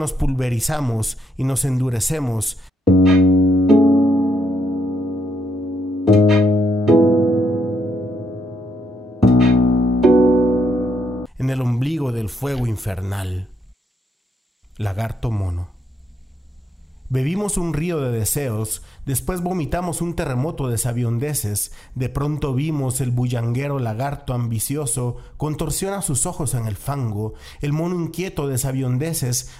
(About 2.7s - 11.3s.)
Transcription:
2.87 3.66 F#2 soft
3.69 6.04 A3 soft
3.69 6.04 C#4 soft
3.69 6.04 G#4 soft
6.07 6.84 G#2 soft
6.87 9.19 B3 soft
6.87 9.19 E4 soft
6.87 9.19 G#4 soft
9.23 9.99 B1 soft
10.03 11.26 B3 soft
10.03 11.26 D4 soft
10.03 11.26 F#4 soft

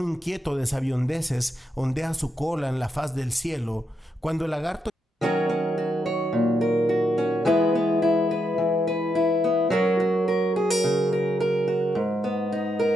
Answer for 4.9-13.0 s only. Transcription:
5.21 7.43 D#3 medium
5.21 7.45 F#3 soft
5.21 5.49 C#4 soft
5.21 5.77 F#4 soft
5.21 6.05 A#4 soft
5.49 7.17 C#4 soft
5.78 6.88 F#4 soft
6.06 6.61 C#5 soft
6.33 7.42 A#2 soft
6.61 7.42 A#4 soft
6.89 7.42 F#4 soft
7.18 7.46 C#4 soft
7.45 8.57 E3 medium
7.45 9.67 G#3 soft
7.45 7.74 B3 soft
7.45 8.01 E4 soft
7.45 8.30 B4 soft
7.75 9.43 B3 soft
8.02 9.14 E4 soft
8.31 8.86 B4 soft
8.58 9.67 E3 soft
8.87 9.68 B4 soft
9.15 9.67 E4 soft
9.44 9.71 B3 soft
9.70 11.95 F#3 medium
9.70 11.92 C#4 soft
9.70 9.99 F#4 medium
9.70 10.27 A#4 medium
10.00 11.66 F#4 soft
10.28 10.56 A#4 soft
10.56 10.70 G#4 soft
10.70 11.11 A#4 soft
10.84 11.95 C#3 soft
11.13 11.40 A#4 soft
11.40 11.98 A#4 soft
11.68 11.92 F#4 soft
11.95 12.96 G#2 medium
12.24 12.96 B3 soft
12.52 12.96 D#4 soft
12.79 12.96 A#4 soft

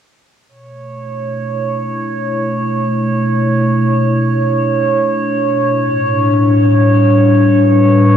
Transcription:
0.48 5.70 B2 medium
0.48 8.17 C#5 medium
0.62 5.69 A3 medium
0.75 7.79 E4 medium
0.96 8.17 D4 medium
2.47 7.41 C#5 medium
5.69 8.17 A2 medium
6.07 8.17 G3 medium
7.21 8.17 B4 medium

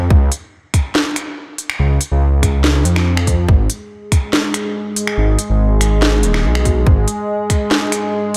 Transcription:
0.10 0.30 C#2 loud
0.10 kick loud
0.32 closed hi-hat medium
0.74 finger snap medium
0.74 kick medium
0.74 closed hi-hat medium
0.95 snare loud
1.16 finger snap medium
1.16 closed hi-hat medium
1.58 closed hi-hat medium
1.70 finger snap medium
1.79 1.99 C#2 loud
2.01 closed hi-hat medium
2.12 2.84 C#2 loud
2.43 finger snap medium
2.43 kick medium
2.43 closed hi-hat medium
2.64 snare loud
2.85 3.47 F2 medium
2.85 closed hi-hat medium
2.96 finger snap medium
2.96 snare soft
3.17 finger snap medium
3.27 kick medium
3.27 closed hi-hat medium
3.48 3.68 G#1 loud
3.48 8.37 G#3 medium
3.48 8.37 G#4 medium
3.48 kick loud
3.70 closed hi-hat medium
4.12 finger snap medium
4.12 kick medium
4.12 closed hi-hat medium
4.33 snare loud
4.54 finger snap medium
4.54 closed hi-hat medium
4.96 closed hi-hat medium
5.07 finger snap medium
5.18 5.37 G#1 loud
5.39 closed hi-hat medium
5.50 6.25 G#1 medium
5.81 finger snap medium
5.81 closed hi-hat medium
6.02 snare loud
6.23 6.46 D#1 medium
6.23 closed hi-hat medium
6.34 finger snap medium
6.34 snare soft
6.44 6.85 B1 medium
6.55 finger snap medium
6.65 kick medium
6.65 closed hi-hat medium
6.87 7.06 G#1 loud
6.87 kick loud
7.08 closed hi-hat medium
7.50 finger snap medium
7.50 kick medium
7.50 closed hi-hat medium
7.71 snare loud
7.92 finger snap medium
7.92 closed hi-hat medium

